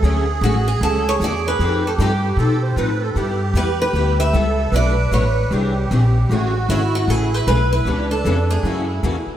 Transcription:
X:1
M:4/4
L:1/8
Q:"Swing" 1/4=153
K:A
V:1 name="Steel-string acoustic guitar"
z2 F G A c d B- | B A =G4 z2 | z2 B B2 e3 | d2 c2 z4 |
z2 E F G B B B- | B A2 G4 z |]
V:2 name="Accordion"
G8 | =G4 A =c B A | =G6 A2 | B4 =G4 |
F4 E4 | D4 E3 z |]
V:3 name="Steel-string acoustic guitar"
[D,F,A,CF] z [D,F,A,CF] z [D,F,A,CF] z [D,F,A,CF] z | [=F,=C_EA] z [F,CEA] z [F,CEA] z [F,CEA] z | [=G,B,E=G] z [G,B,EG] z [G,B,EG] z [G,B,EG] z | [B,,F,A,DF] z [B,,F,A,DF] z [E,^B,DG] z [E,B,DG] z |
[C,E,A,CG] z [C,E,A,CG] z [C,E,A,CG] z [C,E,A,CG] z | [C,E,B,C=G] z [C,E,B,CG] z [C,E,^A,CF] z [C,E,A,CF] z |]
V:4 name="Upright bass" clef=bass
D,,2 A,,,2 C,,2 E,,2 | =F,,2 =G,,2 B,,2 A,,2 | =G,,2 E,,2 D,,2 C,,2 | B,,,2 A,,,2 ^B,,,2 _B,,,2 |
A,,,2 G,,,2 A,,,2 B,,,2 | C,,2 =F,,2 ^F,,2 E,, z |]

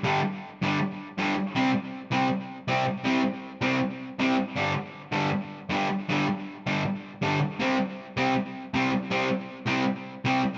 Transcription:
X:1
M:4/4
L:1/8
Q:1/4=158
K:Clyd
V:1 name="Distorted electric guitar" clef=bass
[G,,D,G,] z2 [G,,D,G,] z2 [G,,D,G,] z | [C,G,C] z2 [C,G,C] z2 [C,G,C] z | [C,G,C] z2 [C,G,C] z2 [C,G,C] z | [G,,D,G,] z2 [G,,D,G,] z2 [G,,D,G,] z |
[G,,D,G,] z2 [G,,D,G,] z2 [G,,D,G,] z | [C,G,C] z2 [C,G,C] z2 [C,G,C] z | [C,G,C] z2 [C,G,C] z2 [C,G,C] z |]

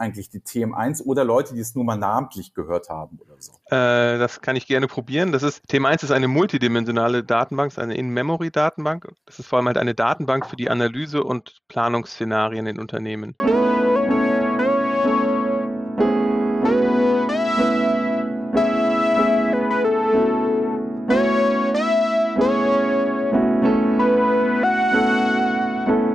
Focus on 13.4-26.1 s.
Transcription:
X:1
M:4/4
L:1/16
Q:"Swing 16ths" 1/4=94
K:A
V:1 name="Analog synth lead"
B3 c c3 c6- c z2 | z4 B4 e6 z2 | e6 B B A6 z2 | c4 e4 c6 z2 |
z2 B4 f8 z2 |]
V:2 name="Grand piano"
[A,B,C^DEA]4 [A,B,CEA]4 z2 [A,B,CEA]4 z2 | [A,B,=C^CEG]4 [A,B,CEF]4 z2 [A,B,CEB]4 z2 | [A,B,CEG]4 [A,B,CEG]4 z2 [A,B,CEF]4 z2 | [A,B,CEF]6 z2 [A,B,CEG]4 z2 [A,B,CEF]2 |
[A,B,CEA]6 z2 [A,B,CEA]4 z2 [A,B,CEA]2 |]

